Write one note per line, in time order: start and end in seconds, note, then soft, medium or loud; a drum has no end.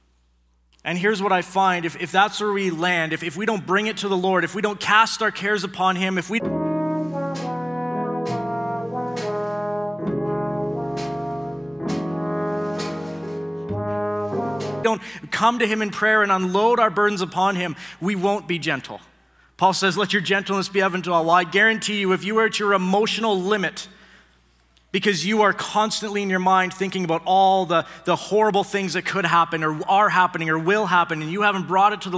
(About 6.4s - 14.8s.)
6.40 10.03 B2 soft
6.40 9.97 E3 soft
6.40 7.90 G#3 soft
6.40 6.63 C#5 soft
6.45 8.21 E2 medium
6.45 10.05 C#4 soft
6.45 7.11 D#4 loud
6.45 10.07 G#4 soft
6.45 brush sweep soft
7.10 7.39 C#4 medium
7.34 8.30 B3 medium
7.34 snare soft
7.34 hi-hat pedal soft
7.91 10.01 G#3 soft
7.91 10.06 E4 soft
8.25 10.03 B1 medium
8.25 8.93 A#3 medium
8.25 brush sweep soft
8.25 snare soft
8.91 9.23 B3 medium
9.16 snare soft
9.16 hi-hat pedal soft
9.21 9.95 G#3 medium
9.99 11.78 E3 soft
9.99 11.81 G#3 soft
10.05 11.83 C#2 medium
10.05 11.86 B2 soft
10.05 11.87 C#4 soft
10.05 brush sweep soft
10.09 10.74 G#3 medium
10.09 11.89 G#4 soft
10.72 11.61 A#3 medium
10.97 snare soft
10.97 hi-hat pedal soft
11.80 13.65 E3 soft
11.80 13.66 G#3 soft
11.85 13.64 F#2 medium
11.85 13.67 A#3 soft
11.85 13.69 C#4 soft
11.85 brush sweep soft
11.85 snare soft
11.90 13.38 G#3 loud
11.90 13.70 F#4 soft
12.78 13.50 A#4 soft
12.78 snare soft
12.78 hi-hat pedal medium
13.23 13.87 G#4 soft
13.68 14.84 G#2 medium
13.68 14.35 G#3 medium
13.68 brush sweep soft
14.31 14.84 D3 soft
14.31 14.84 G#3 soft
14.31 14.84 A#3 soft
14.31 14.63 A#3 medium
14.31 14.84 C4 soft
14.31 14.84 G4 soft
14.60 14.84 G#3 medium
14.60 snare soft
14.60 hi-hat pedal soft